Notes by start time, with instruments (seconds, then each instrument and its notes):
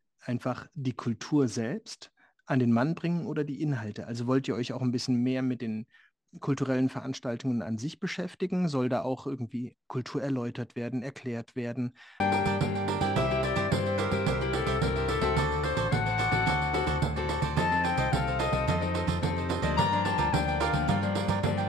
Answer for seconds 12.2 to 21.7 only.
Already playing: fingered electric bass G2, nylon-string guitar G3, cavaquinho D4 A#4 D5 G5, clarinet G5
12.20 nylon-string guitar A#3 D4 G4, pandeiro
12.32 cavaquinho D4 A#4 D5 G5, pandeiro
12.45 fingered electric bass G2, cavaquinho D4 A#4 D5 G5, pandeiro
12.61 fingered electric bass G2, nylon-string guitar D3 A#3 D4 G4, pandeiro
12.75 cavaquinho A#4 D5 G5, pandeiro
12.88 cavaquinho D4 A#4 D5 G5, pandeiro
13.01 fingered electric bass G2, nylon-string guitar C4 E4 G4, cavaquinho A#4 D5 G5, pandeiro
13.16 fingered electric bass C2, nylon-string guitar C3, cavaquinho E4 G4 C5 E5, clarinet E5, pandeiro
13.31 nylon-string guitar C4 E4 G4, pandeiro
13.43 cavaquinho E4 G4 C5 E5, clarinet D5, pandeiro
13.56 fingered electric bass G2, cavaquinho E4 G4 C5 E5, pandeiro
13.71 nylon-string guitar G2 C4 E4 G4, fingered electric bass G2, clarinet C5, pandeiro
13.86 cavaquinho G4 C5 E5, pandeiro
13.98 cavaquinho E4 G4 C5 E5, clarinet A#4, pandeiro
14.11 fingered electric bass G2, nylon-string guitar C4 E4 G4, cavaquinho G4 C5 E5, pandeiro
14.26 fingered electric bass C2, nylon-string guitar C3, cavaquinho E4 G4 C5 E5, clarinet A#4, pandeiro
14.41 nylon-string guitar C4 E4 G4, pandeiro
14.53 cavaquinho E4 G4 C5 E5, clarinet A4, pandeiro
14.66 fingered electric bass C2, cavaquinho E4 G4 C5 E5, pandeiro
14.82 fingered electric bass C2, nylon-string guitar G2 C4 E4 G4, clarinet A#4, pandeiro
14.96 cavaquinho G4 C5 E5, pandeiro
15.08 cavaquinho E4 G4 C5 E5, clarinet A4, pandeiro
15.21 fingered electric bass C#2, nylon-string guitar C4 F#4 A4, cavaquinho G4 C5 E5, pandeiro
15.37 fingered electric bass D2, nylon-string guitar D3, cavaquinho F#4 A4 C5 D5, pandeiro
15.51 pandeiro
15.63 cavaquinho F#4 A4 C5 D5, clarinet C5, pandeiro
15.77 fingered electric bass A1, cavaquinho F#4 A4 C5 D5, pandeiro
15.92 fingered electric bass A1, nylon-string guitar A2 C4 F#4 A4, clarinet F#5, pandeiro
16.06 cavaquinho A4 C5 D5, pandeiro
16.18 cavaquinho F#4 A4 C5 D5, pandeiro
16.31 fingered electric bass A1, nylon-string guitar C4 F#4 A4, cavaquinho A4 C5 D5, pandeiro
16.46 fingered electric bass D2, nylon-string guitar D3, cavaquinho F#4 A4 C5 D5, pandeiro
16.62 pandeiro
16.73 nylon-string guitar C4 F#4 A4, cavaquinho F#4 A4 C5 D5, pandeiro
16.87 fingered electric bass D2, cavaquinho F#4 A4 C5 D5, pandeiro
17.02 fingered electric bass D2, nylon-string guitar A2, pandeiro
17.16 nylon-string guitar C4 F#4 A4, cavaquinho A4 C5 D5, pandeiro
17.28 cavaquinho F#4 A4 C5 D5, pandeiro
17.42 fingered electric bass D2, cavaquinho A4 C5 D5, pandeiro
17.56 fingered electric bass F2, nylon-string guitar F3 C4 D#4 A4, cavaquinho F4 A4 C5 D#5, clarinet A5, pandeiro
17.71 nylon-string guitar C4 D#4 A4, pandeiro
17.84 cavaquinho F4 A4 C5 D#5, clarinet G5, pandeiro
17.97 fingered electric bass C2, cavaquinho F4 A4 C5 D#5, pandeiro
18.12 fingered electric bass C2, nylon-string guitar C3 C4 D#4 A4, clarinet F5, pandeiro
18.27 cavaquinho A4 C5 D#5, pandeiro
18.39 cavaquinho F4 A4 C5 D#5, clarinet D#5, pandeiro
18.52 fingered electric bass C2, nylon-string guitar C4 D#4 A4, cavaquinho A4 C5 D#5, pandeiro
18.67 fingered electric bass F2, nylon-string guitar F3, cavaquinho F4 A4 C5 D#5, clarinet D#5, pandeiro
18.81 nylon-string guitar C4 D#4 A4, pandeiro
18.94 cavaquinho F4 A4 C5 D#5, pandeiro
19.07 fingered electric bass F2, cavaquinho F4 A4 C5 D#5, pandeiro
19.22 fingered electric bass F2, nylon-string guitar C3 C4 D#4 A4, pandeiro
19.37 cavaquinho A4 C5 D#5, pandeiro
19.49 cavaquinho F4 A4 C5 D#5, pandeiro
19.62 fingered electric bass D2, nylon-string guitar F3 A#3 D4, cavaquinho A4 C5 D#5, pandeiro
19.77 nylon-string guitar G2, fingered electric bass G2, cavaquinho F4 A#4 D5 G5, clarinet A#5, pandeiro
19.92 nylon-string guitar F3 A#3 D4, pandeiro
20.05 cavaquinho F4 A#4 D5 G5, clarinet A5, pandeiro
20.18 fingered electric bass D2, cavaquinho F4 A#4 D5 G5, pandeiro
20.33 fingered electric bass D2, nylon-string guitar D3 F3 A#3 D4, clarinet G5, pandeiro
20.47 cavaquinho A#4 D5 G5, pandeiro
20.60 cavaquinho F4 A#4 D5 G5, clarinet F5, pandeiro
20.73 fingered electric bass D2, nylon-string guitar F3 A#3 D4, cavaquinho D5 G5, pandeiro
20.88 nylon-string guitar G2, fingered electric bass G2, cavaquinho F4 A#4 D5 G5, clarinet F5, pandeiro
21.02 nylon-string guitar F3 A#3 D4, pandeiro
21.15 cavaquinho F4 A#4 D5 G5, pandeiro
21.28 fingered electric bass G2, cavaquinho F4 A#4 D5 G5, pandeiro
21.43 fingered electric bass G2, nylon-string guitar D3 F3 A#3 D4, pandeiro
21.57 cavaquinho A#4 D5 G5, pandeiro